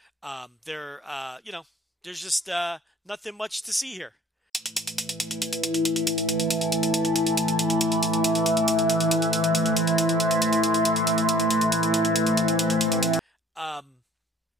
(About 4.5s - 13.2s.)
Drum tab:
HH |xxxxxxxxxxxxxxxx|xxxxxxxxxxxxxxxx|xxxxxxxxxxxxxxxx|xxxxxxxxxxxxxxxx|

HH |xxxxxxxxxxxxxxxx|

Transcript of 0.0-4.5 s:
Um, there, uh, you know, there's just uh, nothing much to see here.